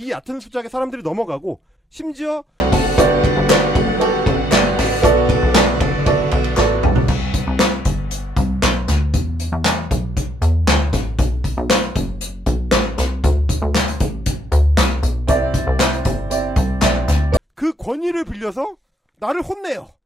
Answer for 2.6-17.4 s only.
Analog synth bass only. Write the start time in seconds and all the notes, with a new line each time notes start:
Already playing: C2
2.72 F#1
2.98 G1
3.36 G1
3.75 F#1
4.26 A1
4.52 G1
4.78 A1
5.04 B1
5.43 B1
5.80 F#1
6.32 B1
6.58 A1
6.83 B1
7.08 C2
7.47 C2
7.85 G1
8.36 C2
8.63 B1
8.88 D2
9.14 E2
9.52 E2
9.91 B1
10.42 E2
10.68 D2
10.93 A1
11.19 B1
11.57 B1
11.96 F#1
12.46 B1
12.72 A1
12.98 C2
13.24 D2
13.62 D2
14.00 A1
14.52 D2
14.77 C2
15.03 B1
15.28 C2
15.67 C2
16.06 G1
16.56 C2
16.82 B1
17.08 D2
17.33 E2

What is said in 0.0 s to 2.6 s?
이 얕은 술수에 사람들이 넘어가고 심지어